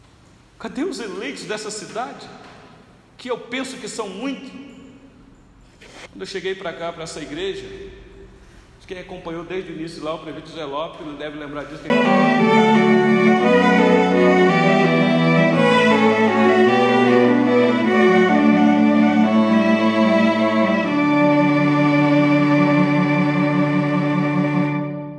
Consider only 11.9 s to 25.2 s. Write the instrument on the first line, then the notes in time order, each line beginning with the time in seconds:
cello
Already playing: E2 B4 E5
11.90 A3
12.05 G3 G4 C#5
12.22 A3 E5
12.39 D2 F#3 A4 D5
12.57 A3 F#5
12.75 F#3 F#4 D5
12.92 A3 F#5
13.09 F#3 D5
13.26 A3 F#5
13.42 F#2 B3 B4 D#5
13.61 A3 F#5
13.78 B3 A4 D#5
13.96 A3 F#5
14.12 B3 F#4 D#5
14.30 A3 F#5
14.47 E2 E3 G4 D5
14.65 G3 E5
14.81 E3 E4 D5
15.00 G3 E5
15.17 E3 D5
15.37 G3 E5
15.55 A2 C#4 B4 C#5
15.72 A3 E5
15.90 C#4 A4 C#5
16.08 A3 E5
16.27 C#4 F#4 C#5
16.47 A3 E5
16.65 B2 B3 G4
16.69 D5
16.85 A3
16.90 B4
17.04 B3 F#4
17.10 D5
17.24 A3 D4
17.29 B4
17.43 B3 E4 D5
17.65 A3 B4
17.85 A2 A3 F#4
17.91 D5
18.06 F#3
18.12 F#5
18.28 A3 D4
18.35 D5
18.51 F#3
18.56 F#5
18.74 A3
18.79 D5
18.97 F#3
19.02 F#5
19.21 A3 E4
19.27 C#5
19.48 G3
19.53 E5
19.75 A3 C#5
20.03 G3
20.09 E5
20.33 A3
20.39 C#5
20.62 G3 E5
20.89 D3 F#3 D4 D5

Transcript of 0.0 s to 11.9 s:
Cadê os eleitos dessa cidade? Que eu penso que são muitos. Quando eu cheguei para cá, para essa igreja, quem acompanhou desde o início lá, o prefeito José Lopes, não deve lembrar disso, quem